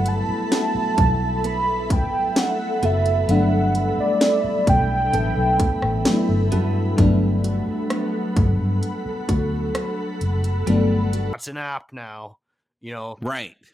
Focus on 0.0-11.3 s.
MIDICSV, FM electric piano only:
0, 0, Header, 1, 2, 480
1, 0, Start_track
1, 0, Key_signature, 1, "major"
1, 0, Tempo, 923077
1, 1709, Time_signature, 4, 2, 24, 8
1, 5893, End_track
2, 0, Start_track
2, 0, Title_t, "FM electric piano"
2, 0, Program_c, 0, 5
2, 0, Control_c, 0, 64, 127
2, 0, Note_on_c, 0, 54, 65
2, 0, Note_on_c, 0, 57, 63
2, 0, Note_on_c, 0, 59, 60
2, 0, Note_on_c, 0, 64, 76
2, 1687, Note_off_c, 0, 54, 0
2, 1690, Note_off_c, 0, 57, 0
2, 1692, Note_off_c, 0, 59, 0
2, 1695, Note_off_c, 0, 64, 0
2, 1705, Note_on_c, 0, 54, 71
2, 1711, Note_on_c, 0, 57, 58
2, 1715, Note_on_c, 0, 59, 65
2, 1722, Note_on_c, 0, 62, 78
2, 3127, Note_off_c, 0, 54, 0
2, 3129, Note_off_c, 0, 57, 0
2, 3132, Note_off_c, 0, 59, 0
2, 3135, Note_off_c, 0, 62, 0
2, 3148, Note_on_c, 0, 54, 59
2, 3151, Note_on_c, 0, 57, 56
2, 3153, Note_on_c, 0, 59, 52
2, 3156, Note_on_c, 0, 62, 54
2, 3186, Note_off_c, 0, 62, 0
2, 3189, Note_on_c, 0, 64, 66
2, 3616, Note_off_c, 0, 54, 0
2, 3622, Note_off_c, 0, 57, 0
2, 3622, Note_on_c, 0, 54, 77
2, 3627, Note_off_c, 0, 59, 0
2, 3628, Note_on_c, 0, 57, 68
2, 3633, Note_on_c, 0, 59, 70
2, 3637, Control_c, 0, 64, 0
2, 3638, Note_on_c, 0, 62, 84
2, 3649, Note_off_c, 0, 64, 0
2, 3726, Control_c, 0, 64, 127
2, 5525, Note_off_c, 0, 54, 0
2, 5528, Note_off_c, 0, 57, 0
2, 5531, Note_off_c, 0, 59, 0
2, 5533, Note_off_c, 0, 62, 0
2, 5546, Note_on_c, 0, 54, 71
2, 5551, Note_on_c, 0, 57, 69
2, 5557, Note_on_c, 0, 59, 66
2, 5562, Note_on_c, 0, 62, 80
2, 5893, Note_off_c, 0, 54, 0
2, 5893, Note_off_c, 0, 57, 0
2, 5893, Note_off_c, 0, 59, 0
2, 5893, Note_off_c, 0, 62, 0
2, 5893, End_track
0, 0, End_of_file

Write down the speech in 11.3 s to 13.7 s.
it's an app now. You know, right?